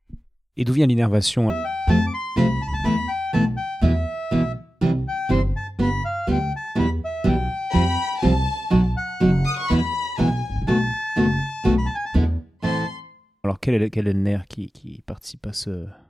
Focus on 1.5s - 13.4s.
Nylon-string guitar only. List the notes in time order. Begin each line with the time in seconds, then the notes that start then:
1.88 C3 F3 A3 C4 F4
2.36 C3 F3 A3 C4 F4
2.85 E3 A3 B3 E4
3.33 E3 A3 B3 E4
3.81 B2 E3 G#3 B3 E4
4.31 B2 E3 G#3 B3 E4
4.81 C3 E3 G3 C4 E4
5.29 C3 E3 G3 C4 E4
5.79 G3 B3 F4
6.27 G3 B3 F4
6.75 B2 E3 G3 B3 E4
7.24 B2 E3 G3 B3 E4
7.73 F3 G3 C4 F4
8.22 F3 G3 C4 F4
8.70 B2 F#3 B3 D#4 F#4
9.20 B2 F#3 B3 D#4 F#4
9.70 B2 E3 G#3 B3 E4
10.18 B2 E3 G#3 B3 E4
10.67 B2 D#3 A3 B3 F#4
11.16 B2 D#3 A3 B3 F#4
11.64 B2 D#3 A3 B3 F#4
12.14 B2 D3 G#3 B3 E4
12.62 A2 E3 A3 C4 E4